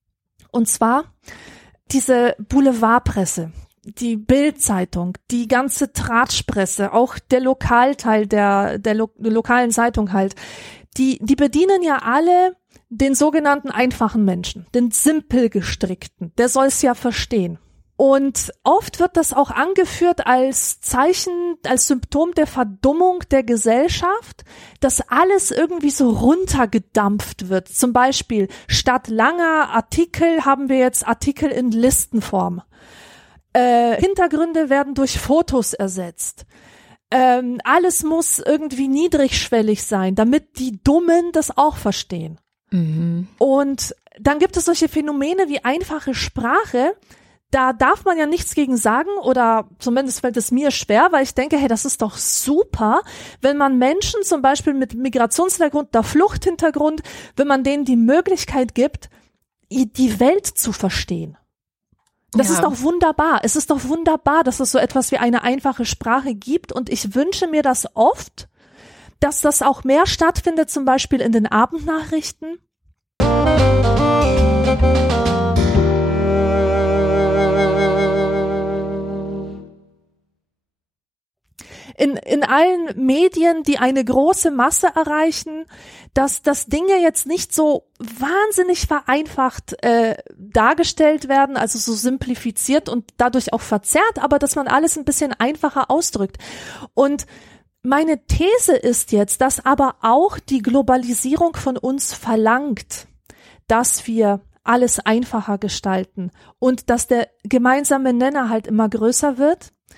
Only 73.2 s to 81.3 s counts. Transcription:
73.20 A#1 A#3 D4, brush sweep, kick, snare
73.44 C4 D#4, kick
73.57 G1 G3 C4, kick, snare, hi-hat pedal
73.83 G3 A#3, snare
73.96 A#1 A#3 D4, brush sweep, kick, snare
74.21 G3 C4, kick, ride
74.36 D2, hi-hat pedal
74.64 G#3 C4, snare
74.79 D#2 G3 C4
74.95 snare
75.09 G3 A#3, snare
75.25 F2, snare, hi-hat pedal
75.56 D#2 G3 A#3 D4 F4, kick, crash
75.74 D#2 D#3 G3 D4 F4

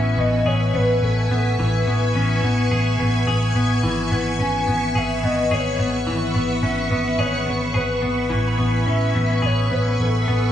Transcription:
Already playing: A1 E3 B3 C#4 B4 E5 G#5 C#6
0.18 A1 B3 D#5
0.46 A1 G#4 C#5
0.74 A1 B3 B4
1.02 A1 A4
1.30 A1 B3
1.59 A1 E3
1.87 A1 B3
2.15 A1 C#4
2.43 A1 B3
2.71 A1 G#4
2.99 A1 B3
3.27 A1 G#4
3.55 A1 B3
3.83 G#1 E3 B4 E5
4.12 G#1 B3
4.39 G#1 C#4 G#5
4.67 G#1 B3
4.95 G#1 G#4 E5
5.24 G#1 B3 D#5
5.51 G#1 G#4 C#5
5.79 G#1 B3
6.07 G#1 E3 F#5
6.34 G#1 B3
6.63 G#1 C#4 E5
6.91 G#1 B3
7.19 G#1 G#4 C#5
7.46 G#1 B3
7.74 G#1 G#4 B4
8.02 G#1 B3
8.30 A1 E3 E5 G#5
8.48 B5
8.58 A1 B3
8.86 A1 C#4 E5
9.15 A1 B3
9.42 A1 G#4 C#5
9.71 A1 B3 B4
10.00 A1 A4
10.28 A1 B3

